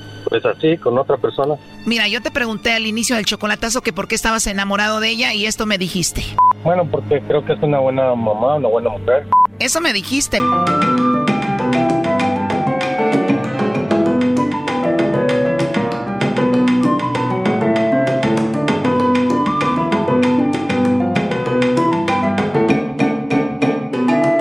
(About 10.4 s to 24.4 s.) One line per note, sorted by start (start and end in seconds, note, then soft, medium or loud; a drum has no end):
10.40 10.77 G1 medium
10.40 10.65 D6 loud
10.52 10.64 F3 medium
10.52 10.64 F4 medium
10.52 10.65 F5 medium
10.52 high bongo soft
10.52 high conga soft
10.66 10.80 D3 medium
10.66 10.80 D4 medium
10.66 10.80 D5 medium
10.66 10.95 E6 loud
10.66 high bongo medium
10.66 high conga medium
10.66 high timbale medium
10.66 low timbale medium
10.82 11.11 D2 medium
10.82 11.08 B2 medium
10.82 11.08 B3 medium
10.82 11.08 B4 medium
10.82 high conga soft
10.82 high timbale medium
10.82 claves medium
10.97 11.26 D6 loud
10.97 high bongo medium
10.97 high conga soft
11.13 11.27 D2 medium
11.13 11.39 D3 medium
11.13 11.39 D4 medium
11.13 11.39 D5 medium
11.13 high bongo soft
11.13 high conga soft
11.27 12.00 C2 medium
11.27 11.57 G5 medium
11.27 high bongo soft
11.27 low bongo medium
11.27 high conga medium
11.27 high timbale medium
11.27 low timbale medium
11.27 claves medium
11.42 11.56 G3 medium
11.42 11.57 G4 medium
11.42 11.57 G5 medium
11.42 high bongo soft
11.42 high conga medium
11.42 high timbale medium
11.59 11.72 B2 medium
11.59 11.72 B3 medium
11.59 11.72 B4 medium
11.59 11.65 A5 loud
11.59 high bongo medium
11.59 high conga soft
11.73 12.00 E3 medium
11.73 12.00 E4 medium
11.73 12.00 E5 medium
11.73 12.04 G5 medium
11.73 high bongo soft
11.73 high conga soft
11.73 high timbale medium
11.73 claves medium
11.89 high bongo medium
11.89 high conga medium
11.89 low timbale medium
12.04 12.48 G2 medium
12.04 12.31 B3 medium
12.04 12.31 B4 medium
12.04 12.19 E5 loud
12.04 12.31 B5 medium
12.04 high conga soft
12.04 high timbale medium
12.20 12.37 G5 loud
12.20 high bongo medium
12.20 high conga soft
12.20 low conga medium
12.20 high timbale medium
12.20 claves medium
12.36 12.62 G3 medium
12.36 12.62 G4 medium
12.36 12.62 G5 medium
12.36 12.54 A5 medium
12.36 high bongo soft
12.36 high conga soft
12.36 low conga medium
12.50 13.23 D2 medium
12.50 12.68 G5 medium
12.50 high bongo soft
12.50 low bongo medium
12.50 high conga soft
12.50 high timbale medium
12.50 low timbale medium
12.66 12.92 C4 medium
12.66 12.93 C5 medium
12.66 13.75 F#5 loud
12.66 12.92 C6 medium
12.66 high bongo soft
12.66 high conga medium
12.81 high bongo medium
12.81 high conga soft
12.81 high timbale medium
12.81 claves medium
12.98 13.11 A3 medium
12.98 13.42 D4 loud
12.98 13.11 A4 medium
12.98 13.11 A5 medium
12.98 high bongo soft
12.98 high conga soft
13.12 13.26 F#3 medium
13.12 13.26 F#4 medium
13.12 13.27 F#5 medium
13.12 high bongo soft
13.12 high conga medium
13.12 high timbale medium
13.28 13.58 A1 medium
13.28 13.54 C3 medium
13.28 13.54 C4 medium
13.28 13.54 C5 medium
13.28 high conga soft
13.28 high timbale medium
13.28 claves medium
13.44 13.52 B3 loud
13.44 high bongo medium
13.44 high conga soft
13.53 13.74 C4 loud
13.59 13.74 A1 medium
13.59 13.85 F#3 medium
13.59 13.85 F#4 medium
13.59 13.85 F#5 medium
13.59 high bongo soft
13.59 high conga soft
13.59 low timbale loud
13.75 14.47 G1 medium
13.75 14.06 A3 medium
13.75 high bongo soft
13.75 low bongo medium
13.75 high conga medium
13.75 low timbale medium
13.75 claves medium
13.90 14.03 E3 medium
13.90 14.03 E4 medium
13.90 14.04 E5 medium
13.90 high bongo soft
13.90 high conga medium
13.90 low timbale medium
14.06 14.31 B2 medium
14.06 14.31 B3 medium
14.06 14.32 B4 medium
14.06 high bongo medium
14.06 high conga soft
14.21 high bongo soft
14.21 high conga soft
14.21 high timbale medium
14.36 14.62 D3 medium
14.36 14.62 D4 medium
14.36 14.62 D5 medium
14.36 14.55 B5 loud
14.36 high bongo medium
14.36 high conga medium
14.36 low timbale medium
14.52 14.96 D2 medium
14.52 14.70 A5 loud
14.52 high conga soft
14.52 high timbale medium
14.67 14.80 B3 medium
14.67 14.80 B4 medium
14.67 14.86 G5 loud
14.67 14.80 B5 medium
14.67 high bongo medium
14.67 high conga soft
14.67 low conga medium
14.67 high timbale loud
14.82 15.08 E3 medium
14.82 15.08 E4 medium
14.82 15.16 D5 medium
14.82 15.08 E5 medium
14.82 high bongo soft
14.82 high conga soft
14.82 low conga medium
14.98 15.71 C#2 medium
14.98 high bongo soft
14.98 low bongo medium
14.98 high conga soft
14.98 high timbale medium
14.98 low timbale medium
15.13 15.39 B2 medium
15.13 15.39 B3 medium
15.13 15.39 B4 medium
15.13 15.76 C#5 medium
15.13 high bongo soft
15.13 high conga medium
15.29 high bongo medium
15.29 high conga soft
15.29 high timbale medium
15.45 15.70 E3 medium
15.45 15.71 E4 medium
15.45 15.71 E5 medium
15.45 high bongo soft
15.45 high conga soft
15.59 high bongo soft
15.59 high conga medium
15.59 high timbale medium
15.59 low timbale medium
15.74 16.19 C2 medium
15.74 16.01 A#2 medium
15.74 16.01 A#3 medium
15.74 16.01 A#4 medium
15.74 high conga soft
15.74 high timbale medium
15.92 high bongo medium
15.92 high conga soft
16.06 16.32 G3 medium
16.06 16.32 G4 medium
16.06 16.32 G5 medium
16.06 high bongo soft
16.06 high conga soft
16.21 16.94 B1 medium
16.21 high bongo soft
16.21 low bongo medium
16.21 high conga medium
16.21 high timbale medium
16.21 low timbale medium
16.37 16.50 B2 medium
16.37 16.50 B3 loud
16.37 16.50 B4 medium
16.37 high bongo soft
16.37 high conga medium
16.37 high timbale medium
16.52 16.78 B2 medium
16.52 16.78 B3 medium
16.52 16.78 B4 medium
16.52 high bongo medium
16.52 high conga soft
16.68 high bongo soft
16.68 high conga soft
16.68 high timbale loud
16.80 17.09 D3 medium
16.80 17.09 D4 medium
16.80 16.86 D6 medium
16.80 high conga medium
16.80 low timbale medium
16.85 17.10 D5 medium
16.85 17.00 C6 loud
16.85 high bongo medium
16.99 17.43 B2 medium
16.99 17.17 B5 loud
16.99 high conga soft
16.99 high timbale medium
17.15 17.27 B3 medium
17.15 17.27 B4 medium
17.15 17.33 A5 loud
17.15 17.27 B5 medium
17.15 high bongo medium
17.15 high conga soft
17.15 low conga medium
17.15 high timbale medium
17.29 17.55 F#3 medium
17.29 17.56 F#4 medium
17.29 17.56 F#5 medium
17.29 17.64 F#5 loud
17.29 high bongo soft
17.29 high conga soft
17.29 low conga medium
17.45 18.17 A2 medium
17.45 high bongo soft
17.45 low bongo medium
17.45 high conga soft
17.45 high timbale medium
17.45 low timbale medium
17.61 17.86 A2 medium
17.61 17.86 A3 medium
17.61 17.87 A4 medium
17.61 18.24 E5 medium
17.61 high bongo soft
17.61 high conga medium
17.76 high bongo medium
17.76 high conga soft
17.76 high timbale medium
17.92 18.17 C3 medium
17.92 18.17 C4 medium
17.92 18.18 C5 medium
17.92 high bongo soft
17.92 high conga soft
18.07 high bongo medium
18.07 high conga medium
18.07 high timbale medium
18.07 low timbale medium
18.23 18.66 D2 medium
18.23 18.48 A2 medium
18.23 18.48 A3 medium
18.23 18.48 A4 medium
18.23 high conga soft
18.23 high timbale medium
18.37 high bongo medium
18.54 18.79 D3 medium
18.54 18.79 D4 medium
18.54 18.79 D5 medium
18.54 high bongo medium
18.54 high conga soft
18.68 19.41 G1 medium
18.68 18.83 A5 medium
18.68 low bongo medium
18.68 high conga medium
18.68 high timbale loud
18.68 low timbale medium
18.84 18.97 B2 medium
18.84 18.97 B3 medium
18.84 18.97 B4 medium
18.84 19.49 B5 loud
18.84 low bongo loud
18.84 high timbale medium
19.00 19.25 B2 medium
19.00 19.25 B3 medium
19.00 19.25 B4 medium
19.00 high bongo medium
19.00 high conga soft
19.15 high bongo soft
19.15 high conga soft
19.15 high timbale medium
19.15 claves medium
19.30 19.56 D3 medium
19.30 19.56 D4 medium
19.30 19.56 D5 medium
19.30 high bongo medium
19.30 high conga medium
19.30 low timbale medium
19.46 19.89 D2 medium
19.46 19.62 D6 loud
19.46 high conga soft
19.46 high timbale medium
19.61 19.74 B3 medium
19.61 19.74 B4 medium
19.61 19.75 B5 medium
19.61 19.77 D6 loud
19.61 high bongo medium
19.61 high conga soft
19.61 low conga medium
19.61 high timbale medium
19.61 claves medium
19.76 20.02 E3 medium
19.76 20.02 E4 medium
19.76 20.03 E5 medium
19.76 19.92 B5 loud
19.76 high bongo soft
19.76 high conga soft
19.76 low conga medium
19.92 20.64 G1 medium
19.92 20.12 A5 medium
19.92 high bongo soft
19.92 low bongo medium
19.92 high conga soft
19.92 high timbale medium
19.92 low timbale medium
20.08 20.33 B2 medium
20.08 20.33 B3 medium
20.08 20.33 B4 medium
20.08 20.26 B5 medium
20.08 high bongo soft
20.08 high conga medium
20.23 20.42 A5 loud
20.23 high bongo medium
20.23 high conga soft
20.23 high timbale medium
20.23 claves medium
20.38 20.63 D3 medium
20.38 20.64 D4 medium
20.38 20.64 D5 medium
20.38 21.32 G5 medium
20.38 high bongo soft
20.38 high conga soft
20.53 high bongo medium
20.53 high conga medium
20.53 high timbale medium
20.53 low timbale medium
20.69 21.12 G2 medium
20.69 20.94 B2 medium
20.69 20.94 B3 medium
20.69 20.95 B4 medium
20.69 high timbale medium
20.69 claves medium
20.85 high bongo medium
20.85 high conga soft
21.00 21.25 F3 medium
21.00 21.25 F4 medium
21.00 21.26 F5 medium
21.00 high bongo soft
21.00 high conga soft
21.15 21.87 C2 medium
21.15 high bongo soft
21.15 low bongo medium
21.15 high conga medium
21.15 high timbale medium
21.15 low timbale medium
21.15 claves medium
21.31 21.44 B2 medium
21.31 21.44 B3 medium
21.31 21.44 B4 medium
21.31 high bongo soft
21.31 high conga medium
21.31 high timbale medium
21.46 21.72 B2 medium
21.46 21.72 B3 medium
21.46 21.72 B4 medium
21.46 high bongo medium
21.62 high bongo soft
21.62 high conga soft
21.62 high timbale loud
21.62 claves medium
21.77 22.02 E3 medium
21.77 22.03 E4 medium
21.77 22.03 E5 medium
21.77 21.93 B5 loud
21.77 high bongo medium
21.77 high conga loud
21.77 low timbale medium
21.92 22.36 G2 medium
21.92 22.07 A5 loud
21.92 high conga soft
21.92 high timbale medium
22.07 22.21 B3 medium
22.07 22.21 B4 medium
22.07 22.21 G5 loud
22.07 22.21 B5 medium
22.07 high bongo medium
22.07 high conga soft
22.07 low conga medium
22.07 high timbale loud
22.07 claves medium
22.22 22.49 G3 medium
22.22 22.49 G4 medium
22.22 22.28 E5 medium
22.22 22.49 G5 medium
22.22 high bongo soft
22.22 high conga soft
22.38 22.68 D2 medium
22.38 22.44 F#5 medium
22.38 high bongo soft
22.38 low bongo medium
22.38 high conga soft
22.38 high timbale medium
22.38 low timbale medium
22.53 22.67 A2 medium
22.53 22.67 A3 loud
22.53 22.67 A4 medium
22.53 22.68 F#5 medium
22.53 high bongo soft
22.53 high conga medium
22.69 22.81 D2 loud
22.69 22.79 A3 loud
22.69 22.79 C4 loud
22.69 22.79 D4 medium
22.69 22.79 F#5 loud
22.69 low bongo loud
22.69 high conga medium
22.69 high timbale medium
22.69 claves loud
22.99 23.12 D2 medium
22.99 23.10 A3 loud
22.99 23.10 C4 medium
22.99 23.10 D4 loud
22.99 23.11 F#5 loud
22.99 low bongo medium
22.99 high conga loud
22.99 high timbale loud
22.99 claves loud
23.30 23.43 D2 loud
23.30 23.41 A3 medium
23.30 23.41 C4 medium
23.30 23.41 D4 loud
23.30 23.41 F#5 medium
23.30 low bongo medium
23.30 high conga loud
23.30 high timbale loud
23.30 claves loud
23.62 23.73 D2 medium
23.62 23.72 A3 loud
23.62 23.72 C4 loud
23.62 23.72 D4 loud
23.62 23.72 F#5 medium
23.62 low bongo loud
23.62 high conga medium
23.62 high timbale loud
23.62 claves loud
23.93 24.06 B2 medium
23.93 24.06 B3 medium
23.93 24.06 B4 medium
23.93 cowbell loud
23.93 low agogo medium
24.08 24.34 D3 medium
24.08 24.34 D4 medium
24.08 24.34 E4 medium
24.08 24.40 E5 loud
24.08 high conga soft
24.08 low agogo loud
24.08 claves medium
24.24 cowbell medium
24.24 high conga loud
24.24 low timbale medium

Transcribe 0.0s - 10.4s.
Pues así, con otra persona. Mira, yo te pregunté al inicio del chocolatazo que por qué estabas enamorado de ella y esto me dijiste. Bueno, porque creo que es una buena mamá, una buena mujer. Eso me dijiste,